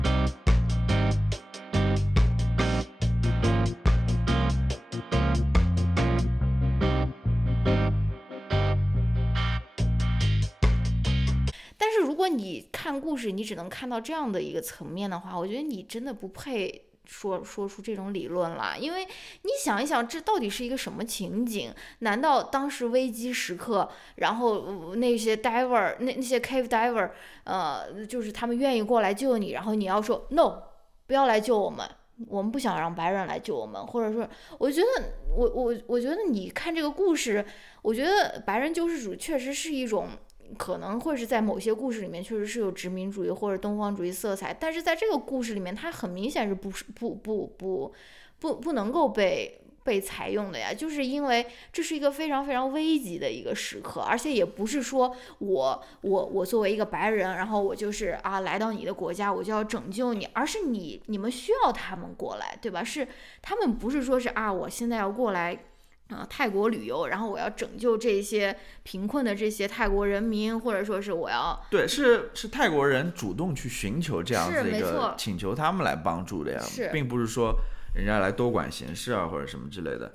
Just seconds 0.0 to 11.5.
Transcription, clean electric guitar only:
0, 0, Header, 1, 2, 480
1, 0, Start_track
1, 0, Tempo, 846262
1, 1706, Time_signature, 4, 2, 24, 8
1, 6535, End_track
2, 0, Start_track
2, 0, Title_t, "Clean electric guitar"
2, 0, Program_c, 0, 27
2, 23, Note_on_c, 0, 55, 76
2, 26, Note_on_c, 0, 60, 89
2, 29, Note_on_c, 0, 63, 82
2, 31, Note_on_c, 0, 67, 84
2, 137, Note_off_c, 0, 55, 0
2, 138, Note_off_c, 0, 60, 0
2, 140, Note_off_c, 0, 63, 0
2, 141, Note_off_c, 0, 67, 0
2, 503, Note_on_c, 0, 55, 79
2, 507, Note_on_c, 0, 60, 86
2, 510, Note_on_c, 0, 63, 88
2, 512, Note_on_c, 0, 67, 97
2, 617, Note_off_c, 0, 55, 0
2, 619, Note_off_c, 0, 60, 0
2, 621, Note_off_c, 0, 63, 0
2, 622, Note_off_c, 0, 67, 0
2, 983, Note_on_c, 0, 55, 71
2, 986, Note_on_c, 0, 60, 79
2, 989, Note_on_c, 0, 63, 81
2, 993, Note_on_c, 0, 67, 83
2, 1097, Note_off_c, 0, 55, 0
2, 1099, Note_off_c, 0, 60, 0
2, 1101, Note_off_c, 0, 63, 0
2, 1102, Note_off_c, 0, 67, 0
2, 1465, Note_on_c, 0, 55, 88
2, 1469, Note_on_c, 0, 60, 83
2, 1472, Note_on_c, 0, 63, 85
2, 1474, Note_on_c, 0, 67, 81
2, 1579, Note_off_c, 0, 55, 0
2, 1580, Note_off_c, 0, 60, 0
2, 1582, Note_off_c, 0, 63, 0
2, 1583, Note_off_c, 0, 67, 0
2, 1944, Note_on_c, 0, 53, 78
2, 1948, Note_on_c, 0, 58, 80
2, 1951, Note_on_c, 0, 61, 76
2, 1954, Note_on_c, 0, 65, 89
2, 2058, Note_off_c, 0, 53, 0
2, 2060, Note_off_c, 0, 58, 0
2, 2062, Note_off_c, 0, 61, 0
2, 2063, Note_off_c, 0, 65, 0
2, 2423, Note_on_c, 0, 53, 93
2, 2427, Note_on_c, 0, 58, 99
2, 2430, Note_on_c, 0, 61, 94
2, 2434, Note_on_c, 0, 65, 103
2, 2538, Note_off_c, 0, 53, 0
2, 2540, Note_off_c, 0, 58, 0
2, 2542, Note_off_c, 0, 61, 0
2, 2543, Note_off_c, 0, 65, 0
2, 2903, Note_on_c, 0, 53, 78
2, 2906, Note_on_c, 0, 58, 86
2, 2909, Note_on_c, 0, 61, 79
2, 2912, Note_on_c, 0, 65, 88
2, 3018, Note_off_c, 0, 53, 0
2, 3020, Note_off_c, 0, 58, 0
2, 3021, Note_off_c, 0, 61, 0
2, 3023, Note_off_c, 0, 65, 0
2, 3385, Note_on_c, 0, 53, 82
2, 3389, Note_on_c, 0, 58, 79
2, 3391, Note_on_c, 0, 61, 83
2, 3394, Note_on_c, 0, 65, 95
2, 3499, Note_off_c, 0, 53, 0
2, 3501, Note_off_c, 0, 58, 0
2, 3503, Note_off_c, 0, 61, 0
2, 3504, Note_off_c, 0, 65, 0
2, 3863, Note_on_c, 0, 55, 76
2, 3867, Note_on_c, 0, 60, 76
2, 3870, Note_on_c, 0, 63, 92
2, 3873, Note_on_c, 0, 67, 88
2, 3979, Note_off_c, 0, 55, 0
2, 3980, Note_off_c, 0, 60, 0
2, 3982, Note_off_c, 0, 63, 0
2, 3984, Note_off_c, 0, 67, 0
2, 4343, Note_on_c, 0, 55, 87
2, 4348, Note_on_c, 0, 60, 84
2, 4351, Note_on_c, 0, 63, 88
2, 4354, Note_on_c, 0, 67, 83
2, 4459, Note_off_c, 0, 55, 0
2, 4461, Note_off_c, 0, 60, 0
2, 4462, Note_off_c, 0, 63, 0
2, 4464, Note_off_c, 0, 67, 0
2, 4824, Note_on_c, 0, 55, 92
2, 4829, Note_on_c, 0, 60, 90
2, 4832, Note_on_c, 0, 63, 95
2, 4835, Note_on_c, 0, 67, 87
2, 4939, Note_off_c, 0, 55, 0
2, 4941, Note_off_c, 0, 60, 0
2, 4943, Note_off_c, 0, 63, 0
2, 4944, Note_off_c, 0, 67, 0
2, 5305, Note_on_c, 0, 55, 89
2, 5309, Note_on_c, 0, 60, 79
2, 5312, Note_on_c, 0, 63, 88
2, 5314, Note_on_c, 0, 67, 96
2, 5419, Note_off_c, 0, 55, 0
2, 5421, Note_off_c, 0, 60, 0
2, 5423, Note_off_c, 0, 63, 0
2, 5424, Note_off_c, 0, 67, 0
2, 5787, Note_on_c, 0, 53, 88
2, 5790, Note_on_c, 0, 58, 89
2, 5793, Note_on_c, 0, 61, 97
2, 5797, Note_on_c, 0, 65, 91
2, 5900, Note_off_c, 0, 53, 0
2, 5902, Note_off_c, 0, 58, 0
2, 5903, Note_off_c, 0, 61, 0
2, 5905, Note_off_c, 0, 65, 0
2, 6265, Note_on_c, 0, 53, 94
2, 6270, Note_on_c, 0, 58, 104
2, 6272, Note_on_c, 0, 61, 102
2, 6275, Note_on_c, 0, 65, 112
2, 6379, Note_off_c, 0, 53, 0
2, 6381, Note_off_c, 0, 58, 0
2, 6383, Note_off_c, 0, 61, 0
2, 6384, Note_off_c, 0, 65, 0
2, 6535, End_track
0, 0, End_of_file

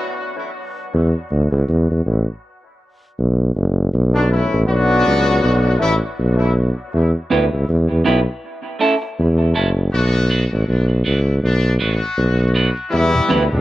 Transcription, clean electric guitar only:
0, 0, Header, 1, 3, 480
1, 0, Start_track
1, 0, Key_signature, 2, "minor"
1, 0, Tempo, 750000
1, 590, Time_signature, 4, 2, 24, 8
1, 8705, End_track
2, 0, Start_track
2, 0, Title_t, "Clean electric guitar"
2, 0, Program_c, 0, 27
2, 4674, Note_on_c, 0, 59, 84
2, 4677, Note_on_c, 0, 64, 87
2, 4680, Note_on_c, 0, 67, 76
2, 4684, Note_on_c, 0, 71, 75
2, 4761, Note_off_c, 0, 59, 0
2, 4762, Note_off_c, 0, 64, 0
2, 4764, Note_off_c, 0, 67, 0
2, 4766, Note_off_c, 0, 71, 0
2, 5149, Note_on_c, 0, 59, 85
2, 5152, Note_on_c, 0, 64, 86
2, 5156, Note_on_c, 0, 67, 80
2, 5159, Note_on_c, 0, 71, 77
2, 5238, Note_off_c, 0, 59, 0
2, 5240, Note_off_c, 0, 64, 0
2, 5241, Note_off_c, 0, 67, 0
2, 5243, Note_off_c, 0, 71, 0
2, 5627, Note_on_c, 0, 57, 83
2, 5634, Note_on_c, 0, 61, 76
2, 5634, Note_on_c, 0, 64, 80
2, 5637, Note_on_c, 0, 69, 90
2, 5717, Note_off_c, 0, 57, 0
2, 5721, Note_off_c, 0, 61, 0
2, 5721, Note_off_c, 0, 64, 0
2, 5722, Note_off_c, 0, 69, 0
2, 6107, Note_on_c, 0, 57, 70
2, 6113, Note_on_c, 0, 61, 77
2, 6115, Note_on_c, 0, 64, 76
2, 6117, Note_on_c, 0, 69, 78
2, 6197, Note_off_c, 0, 57, 0
2, 6200, Note_off_c, 0, 61, 0
2, 6201, Note_off_c, 0, 64, 0
2, 6202, Note_off_c, 0, 69, 0
2, 6588, Note_on_c, 0, 59, 91
2, 6591, Note_on_c, 0, 62, 84
2, 6596, Note_on_c, 0, 66, 88
2, 6598, Note_on_c, 0, 71, 81
2, 6677, Note_off_c, 0, 59, 0
2, 6679, Note_off_c, 0, 62, 0
2, 6681, Note_off_c, 0, 66, 0
2, 6682, Note_off_c, 0, 71, 0
2, 7067, Note_on_c, 0, 59, 68
2, 7071, Note_on_c, 0, 62, 72
2, 7074, Note_on_c, 0, 66, 71
2, 7078, Note_on_c, 0, 71, 78
2, 7157, Note_off_c, 0, 59, 0
2, 7159, Note_off_c, 0, 62, 0
2, 7160, Note_off_c, 0, 66, 0
2, 7162, Note_off_c, 0, 71, 0
2, 7547, Note_on_c, 0, 59, 82
2, 7549, Note_on_c, 0, 62, 81
2, 7551, Note_on_c, 0, 66, 72
2, 7555, Note_on_c, 0, 71, 82
2, 7636, Note_off_c, 0, 59, 0
2, 7638, Note_off_c, 0, 62, 0
2, 7639, Note_off_c, 0, 66, 0
2, 7640, Note_off_c, 0, 71, 0
2, 8026, Note_on_c, 0, 59, 76
2, 8031, Note_on_c, 0, 62, 78
2, 8033, Note_on_c, 0, 66, 76
2, 8036, Note_on_c, 0, 71, 83
2, 8116, Note_off_c, 0, 59, 0
2, 8118, Note_off_c, 0, 62, 0
2, 8120, Note_off_c, 0, 66, 0
2, 8121, Note_off_c, 0, 71, 0
2, 8503, Note_on_c, 0, 59, 76
2, 8507, Note_on_c, 0, 64, 90
2, 8511, Note_on_c, 0, 67, 95
2, 8514, Note_on_c, 0, 71, 94
2, 8594, Note_off_c, 0, 59, 0
2, 8596, Note_off_c, 0, 64, 0
2, 8598, Note_off_c, 0, 67, 0
2, 8599, Note_off_c, 0, 71, 0
2, 8705, End_track
3, 0, Start_track
3, 0, Title_t, "Muted clean electric guitar strokes"
3, 5772, Note_on_c, 9, 29, 38
3, 5836, Note_off_c, 9, 29, 0
3, 8705, End_track
0, 0, End_of_file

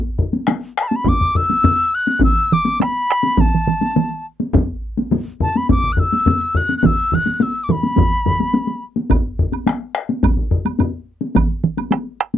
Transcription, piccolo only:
0, 0, Header, 1, 2, 480
1, 0, Start_track
1, 0, Tempo, 579151
1, 1840, Time_signature, 4, 2, 24, 8
1, 5666, Tempo, 565504
1, 10368, End_track
2, 0, Start_track
2, 0, Title_t, "Piccolo"
2, 0, Program_c, 0, 72
2, 661, Note_on_c, 0, 81, 79
2, 675, Note_on_c, 0, 83, 65
2, 687, Note_off_c, 0, 81, 0
2, 728, Note_on_c, 0, 81, 77
2, 740, Note_off_c, 0, 83, 0
2, 795, Note_on_c, 0, 83, 76
2, 807, Note_off_c, 0, 81, 0
2, 898, Note_on_c, 0, 86, 83
2, 910, Note_off_c, 0, 83, 0
2, 1131, Note_on_c, 0, 88, 95
2, 1144, Note_off_c, 0, 86, 0
2, 1614, Note_on_c, 0, 90, 92
2, 1626, Note_off_c, 0, 88, 0
2, 1847, Note_off_c, 0, 90, 0
2, 1860, Note_on_c, 0, 88, 88
2, 2099, Note_on_c, 0, 86, 85
2, 2111, Note_off_c, 0, 88, 0
2, 2330, Note_off_c, 0, 86, 0
2, 2342, Note_on_c, 0, 83, 86
2, 2822, Note_on_c, 0, 81, 75
2, 2835, Note_off_c, 0, 83, 0
2, 3531, Note_off_c, 0, 81, 0
2, 4496, Note_on_c, 0, 81, 82
2, 4618, Note_on_c, 0, 83, 78
2, 4630, Note_off_c, 0, 81, 0
2, 4725, Note_off_c, 0, 83, 0
2, 4735, Note_on_c, 0, 86, 87
2, 4910, Note_on_c, 0, 90, 67
2, 4923, Note_off_c, 0, 86, 0
2, 4968, Note_on_c, 0, 88, 99
2, 4981, Note_off_c, 0, 90, 0
2, 5443, Note_on_c, 0, 90, 88
2, 5456, Note_off_c, 0, 88, 0
2, 5613, Note_off_c, 0, 90, 0
2, 5618, Note_on_c, 0, 90, 65
2, 5684, Note_on_c, 0, 88, 93
2, 5696, Note_off_c, 0, 90, 0
2, 5930, Note_on_c, 0, 90, 89
2, 5943, Note_off_c, 0, 88, 0
2, 6092, Note_off_c, 0, 90, 0
2, 6092, Note_on_c, 0, 90, 59
2, 6166, Note_on_c, 0, 88, 84
2, 6179, Note_off_c, 0, 90, 0
2, 6346, Note_on_c, 0, 86, 55
2, 6359, Note_off_c, 0, 88, 0
2, 6412, Note_on_c, 0, 83, 79
2, 6424, Note_off_c, 0, 86, 0
2, 7366, Note_off_c, 0, 83, 0
2, 10368, End_track
0, 0, End_of_file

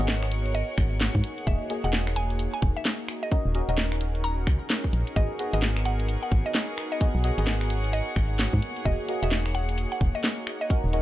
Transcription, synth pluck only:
0, 0, Header, 1, 2, 480
1, 0, Start_track
1, 0, Key_signature, 5, "minor"
1, 0, Tempo, 461538
1, 1529, Time_signature, 4, 2, 24, 8
1, 11460, End_track
2, 0, Start_track
2, 0, Title_t, "Synth pluck"
2, 0, Program_c, 0, 84
2, 568, Note_on_c, 0, 75, 98
2, 1454, Note_off_c, 0, 75, 0
2, 1527, Note_on_c, 0, 76, 100
2, 1742, Note_off_c, 0, 76, 0
2, 1916, Note_on_c, 0, 78, 96
2, 2114, Note_off_c, 0, 78, 0
2, 2248, Note_on_c, 0, 80, 96
2, 2463, Note_off_c, 0, 80, 0
2, 2636, Note_on_c, 0, 80, 91
2, 2751, Note_off_c, 0, 80, 0
2, 2876, Note_on_c, 0, 76, 95
2, 3143, Note_off_c, 0, 76, 0
2, 3357, Note_on_c, 0, 75, 97
2, 3555, Note_off_c, 0, 75, 0
2, 4410, Note_on_c, 0, 82, 100
2, 5295, Note_off_c, 0, 82, 0
2, 5369, Note_on_c, 0, 75, 104
2, 5583, Note_off_c, 0, 75, 0
2, 5757, Note_on_c, 0, 75, 93
2, 5955, Note_off_c, 0, 75, 0
2, 6089, Note_on_c, 0, 78, 97
2, 6303, Note_off_c, 0, 78, 0
2, 6475, Note_on_c, 0, 78, 89
2, 6590, Note_off_c, 0, 78, 0
2, 6716, Note_on_c, 0, 75, 95
2, 6983, Note_off_c, 0, 75, 0
2, 7195, Note_on_c, 0, 75, 97
2, 7394, Note_off_c, 0, 75, 0
2, 8249, Note_on_c, 0, 75, 97
2, 9134, Note_off_c, 0, 75, 0
2, 9208, Note_on_c, 0, 75, 101
2, 9422, Note_off_c, 0, 75, 0
2, 9595, Note_on_c, 0, 76, 96
2, 9794, Note_off_c, 0, 76, 0
2, 9928, Note_on_c, 0, 78, 98
2, 10142, Note_off_c, 0, 78, 0
2, 10315, Note_on_c, 0, 78, 92
2, 10430, Note_off_c, 0, 78, 0
2, 10555, Note_on_c, 0, 75, 93
2, 10823, Note_off_c, 0, 75, 0
2, 11036, Note_on_c, 0, 75, 95
2, 11234, Note_off_c, 0, 75, 0
2, 11460, End_track
0, 0, End_of_file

